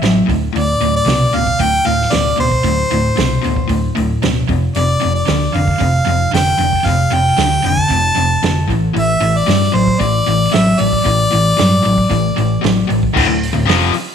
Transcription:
Already playing: E5
0.02 A1 A2 F#3, snare, open hi-hat
0.26 D1 D2 A2, kick, open hi-hat
0.53 D1 D2 A2 D5, open hi-hat
0.57 A2
0.81 D1 D2 A2, open hi-hat
0.96 D5
1.05 C2 D2 B2, snare, open hi-hat
1.33 D1 D2 B2 F5, open hi-hat
1.47 kick
1.60 D1 D2 A2 G5, kick, open hi-hat
1.85 D1 D2 A2 F5, open hi-hat
2.01 snare
2.11 D1 D2 B2 D5, snare, open hi-hat
2.36 D1 D2 B2 C5, open hi-hat
2.51 kick
2.64 D1 D2 A2, kick, open hi-hat
2.91 D1 D2 A2, open hi-hat
3.16 C2 D2 B2, snare, open hi-hat
3.42 D1 D2 B2, open hi-hat
3.56 kick
3.68 D1 D2 A2, kick, open hi-hat
3.95 D1 D2 A2, open hi-hat
4.22 D1 D2 B2, snare, open hi-hat
4.49 F1 F2 C3, kick, open hi-hat
4.75 F1 F2 C3 D5, open hi-hat
5.01 F1 F2 C3, open hi-hat
5.15 D5
5.27 D2 F2 D3, snare, open hi-hat
5.42 snare
5.54 F1 F2 D3 F5, open hi-hat
5.68 kick
5.80 F1 F2 C3, kick, open hi-hat
6.06 F1 F2 C3, open hi-hat
6.33 F1 F2 D3 G5, snare, open hi-hat
6.59 F1 F2 D3, open hi-hat
6.73 kick
6.84 F1 F2 C3 F5, kick, open hi-hat
6.88 C3
7.11 F1 F2 C3 G5, open hi-hat
7.38 D2 F2 D3, snare, open hi-hat
7.51 snare
7.64 F1 F2 D3 A5, open hi-hat
7.77 kick
7.90 F1 F2 C3, kick, open hi-hat
8.16 F1 F2 C3, open hi-hat
8.43 F1 F2 D3, snare, open hi-hat
8.68 A1 A2 E3, kick, open hi-hat
8.93 A1 A2 E3, open hi-hat
8.98 E5
9.20 A1 A2 E3, open hi-hat
9.37 D5
9.46 G2 A2 F#3, snare, open hi-hat
9.64 snare
9.72 A1 A2 F#3 C5, open hi-hat
9.88 kick
9.99 A1 A2 E3 D5, kick, open hi-hat
10.26 A1 A2 E3, open hi-hat
10.52 A1 A2 F#3 E5, snare, open hi-hat
10.78 A1 A2 F#3 D5, open hi-hat
10.93 kick
11.04 A1 A2 E3, kick, open hi-hat
11.31 A1 A2 E3, open hi-hat
11.57 G2 A2 F#3, snare, open hi-hat
11.83 A1 A2 F#3, open hi-hat
11.98 kick
12.10 A1 A2 E3, kick, open hi-hat
12.37 A1 A2 E3, open hi-hat
12.61 A1 A2 F#3, snare, open hi-hat
12.87 A1 A2 F#3, open hi-hat
13.03 kick
13.14 D1 D2 A2, kick, crash
13.28 D1 D2 A2
13.43 open hi-hat
13.53 D1 D2 A2
13.65 F1 F2 C3 F3, open hi-hat
13.70 snare
13.93 muted overdriven electric guitar stroke, muted picked electric bass stroke, open hi-hat

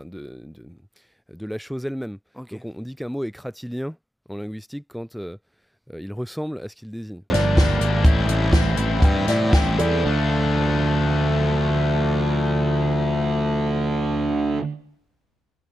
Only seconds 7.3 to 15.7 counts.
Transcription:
Already playing: F3 G3 A#3 D4
7.33 G1 D4 D5, snare, closed hi-hat
7.56 G1 G3 A#3 D4 G4, kick, snare, closed hi-hat
7.80 G#1 D4, closed hi-hat
7.84 A#3
8.03 A1 A2 E3 C4 E4, kick, closed hi-hat
8.28 A1 G3, closed hi-hat
8.51 A1 E3 C4 E4, kick, snare, closed hi-hat
8.76 A1 C4 E4, closed hi-hat
8.99 G2 G3 F#5, kick, closed hi-hat
9.03 G5
9.26 A2 C4 D5, snare, closed hi-hat
9.49 A1 E3 G4 F#5, kick, snare, closed hi-hat
9.54 C4 E4 G5
9.78 E2 C4 E4 A4 D5, closed hi-hat
10.03 D2 D3 F3 A3 D4 F4
10.09 D4

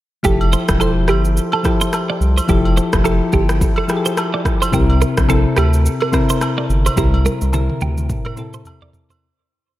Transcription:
0.23 F1 F3 E4 G4 A4, kick, shaker
0.41 high agogo
0.53 C5, shaker
0.68 E1, kick, cross-stick, shaker
0.79 F3 E4 G4 A4 C5, low woodblock, shaker
1.08 G1 G4, cross-stick, high agogo, shaker
1.25 shaker
1.37 shaker
1.52 A4, high agogo
1.63 F3 E4 G4 A4, kick, cross-stick, shaker
1.81 C5, shaker
1.93 cross-stick, high agogo, low woodblock, shaker
2.10 D5
2.21 C2, shaker
2.38 C5, high agogo, shaker
2.48 F1 F3 E4 G4 A4, kick, shaker
2.65 high agogo
2.77 C5, shaker
2.93 F1, kick, cross-stick, shaker
3.04 F3 E4 G4 A4, low woodblock, shaker
3.32 G1 G4, kick, shaker
3.49 cross-stick, shaker
3.61 kick, shaker
3.76 A4, high agogo
3.88 F3 E4 G4 G#4, cross-stick, shaker
3.97 A4
4.05 C5, shaker
4.17 cross-stick, high agogo, low woodblock, shaker
4.34 D5
4.45 kick, cross-stick, shaker
4.62 C5, high agogo, shaker
4.72 C2 C3 C4 E4 G4 A#4, kick, shaker
4.90 high agogo
5.02 A#4, shaker
5.17 A#1, kick, cross-stick, shaker
5.28 C3 C4 E4 A4, low woodblock, shaker
5.56 D2 G4, cross-stick, high agogo, shaker
5.73 shaker
5.86 shaker
6.00 A#4, high agogo
6.12 C3 C4 E4 A#4, kick, cross-stick, shaker
6.29 C5, shaker
6.41 cross-stick, high agogo, low woodblock, shaker
6.58 D5
6.69 G1, shaker
6.86 C5, high agogo, shaker
6.96 C2 C3 C4 E4 G4 A#4, kick, high tom, shaker
7.14 high tom, high agogo
7.25 A#4, high tom, shaker
7.41 C2, high tom, shaker
7.52 C3 C4 E4 A4 A#4, mid tom, low woodblock, shaker
7.70 mid tom
7.81 D2 G4, mid tom, shaker
7.98 mid tom, shaker
8.09 kick, mid tom, shaker
8.25 A#4, mid tom, high agogo
8.36 C3 C4 E4 A4, mid tom, shaker
8.53 C5, mid tom, shaker
8.65 floor tom, high agogo, low woodblock, shaker
8.82 D5, floor tom
8.93 floor tom, shaker
9.10 C5, floor tom, high agogo, shaker

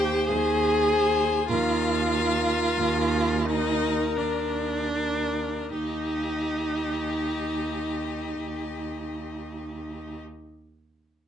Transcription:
Already playing: D#2 G4 C5 G5
0.27 D#2 G#4 G#5
0.89 C5
1.48 D#2 F4 A#4 F5
2.11 A#4
2.77 D#2
3.45 D#4 A#4 D#5
4.17 D#2 D4 D5
4.95 A#4
5.71 D#2 D#4 G4 D#5

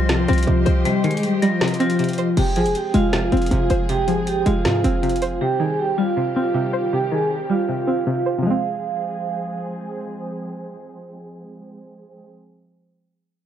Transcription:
Already playing: C2 D#3 F3 G3 F4 G4 C5 D#5 C6
0.09 C3, snare, closed hi-hat
0.28 C2 F3 C4 F4, closed hi-hat
0.33 closed hi-hat
0.38 closed hi-hat
0.43 closed hi-hat
0.47 C2 C3, closed hi-hat
0.66 C2 C5, closed hi-hat
0.85 C3 G3 G4, closed hi-hat
1.04 D#3 G#3 G#4, closed hi-hat, open hi-hat
1.11 closed hi-hat
1.17 closed hi-hat
1.23 G3 G4, closed hi-hat
1.42 F3 G3 F4, closed hi-hat
1.61 C3, snare, closed hi-hat
1.68 closed hi-hat
1.74 closed hi-hat
1.80 F3 C4 F4, closed hi-hat
1.90 closed hi-hat
1.99 C3, closed hi-hat
2.04 closed hi-hat
2.09 closed hi-hat
2.13 closed hi-hat
2.18 C5, closed hi-hat
2.37 F1 C3 F3 G#3 C4 G4 G#4 G5, closed hi-hat, crash
2.56 G#1 F3 G#4 G#5, closed hi-hat, open hi-hat
2.66 F1, closed hi-hat
2.75 G4 G5, closed hi-hat
2.94 F1 G#3 F4 F5, closed hi-hat
3.13 C3, snare, closed hi-hat
3.32 F1 C4 F4 F5, closed hi-hat
3.37 closed hi-hat
3.42 closed hi-hat
3.46 closed hi-hat
3.51 F1 C3, closed hi-hat
3.70 F1 C5, closed hi-hat
3.89 C3 G4 G5, closed hi-hat
4.08 G1 F3 G#4 G#5, closed hi-hat
4.27 G4 G5, closed hi-hat
4.46 F1 G#3 F4 F5, closed hi-hat
4.65 G#2 C3, snare, closed hi-hat
4.84 F1 C4 F4 F5, closed hi-hat
5.03 C3, closed hi-hat
5.09 closed hi-hat
5.16 closed hi-hat
5.22 C5, closed hi-hat
5.41 C3 D#3 G3 G4 G5
5.60 D#3 G#4 G#5
5.79 G4 G5
5.98 G3 F4 F5
6.17 C3
6.36 C4 F4 F5
6.54 C3
6.73 C5
6.93 C3 G4 G5
7.11 D#3 G#4 G#5
7.31 G4 G5
7.50 G3 F4 F5
7.69 C3
7.87 C4 F4 F5
8.07 C3
8.26 C5
8.39 C3 F3
8.45 F3 G#3 C4 G#4 F5
8.51 C4

